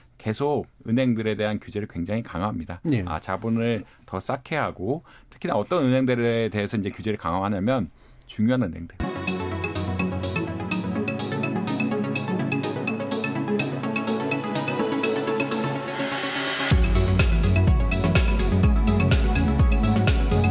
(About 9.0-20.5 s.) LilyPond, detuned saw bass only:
\new Staff \with { instrumentName = "Detuned saw bass" } { \clef bass \time 4/4 \key fis \dorian \tempo 4 = 125 r8 fis,16 fis,16 r8 fis,16 fis,16 r8 fis,16 fis,16 r8 fis,,16 fis,16 | r8 fis,16 fis,16 r8 e,16 cis,16 r8 gis,16 gis,16 r8 fis,16 fis,16 | r8 fis,16 fis,16 r8 fis,16 fis,16 r8 fis,16 fis,16 r8 fis,,16 fis,16 | r8 fis,16 fis,16 r8 e,16 cis,16 r2 |
r8 fis,16 fis,16 r8 fis,16 fis,16 r8 fis,16 fis,16 r8 fis,,16 fis,16 | r8 fis,16 fis,16 r8 e,16 cis,16 r8 gis,16 gis,16 r8 fis,16 fis,16 | }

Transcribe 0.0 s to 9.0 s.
계속 은행들에 대한 규제를 굉장히 강화합니다. 네. 아, 자본을 더 쌓게 하고 특히나 어떤 은행들에 대해서 이제 규제를 강화하냐면 중요한 은행들.